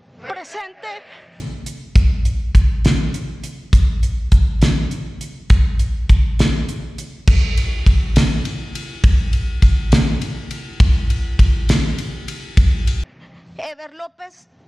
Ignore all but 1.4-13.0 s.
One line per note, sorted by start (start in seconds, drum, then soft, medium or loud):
1.66 closed hi-hat medium
1.96 kick medium
1.96 closed hi-hat medium
2.25 closed hi-hat medium
2.55 kick medium
2.55 closed hi-hat medium
2.85 snare medium
2.85 closed hi-hat medium
3.14 closed hi-hat medium
3.44 closed hi-hat medium
3.73 kick medium
3.73 closed hi-hat medium
4.03 closed hi-hat medium
4.32 kick medium
4.32 closed hi-hat medium
4.62 snare medium
4.62 closed hi-hat medium
4.91 closed hi-hat soft
5.21 closed hi-hat medium
5.50 kick medium
5.50 closed hi-hat medium
5.79 closed hi-hat medium
6.09 kick medium
6.09 closed hi-hat soft
6.39 snare medium
6.39 closed hi-hat medium
6.69 closed hi-hat medium
6.98 closed hi-hat medium
7.28 kick loud
7.28 crash medium
7.57 ride medium
7.86 kick medium
7.86 ride medium
8.16 snare medium
8.16 ride medium
8.45 ride medium
8.75 ride medium
9.04 kick loud
9.04 ride medium
9.33 ride medium
9.62 kick medium
9.62 ride medium
9.92 snare loud
9.92 ride medium
10.21 ride medium
10.51 ride medium
10.80 kick loud
10.80 ride medium
11.10 ride medium
11.39 kick medium
11.39 ride medium
11.69 snare loud
11.69 ride medium
11.98 ride medium
12.28 ride medium
12.57 kick loud
12.57 ride medium
12.87 ride medium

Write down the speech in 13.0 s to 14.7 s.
Eder López,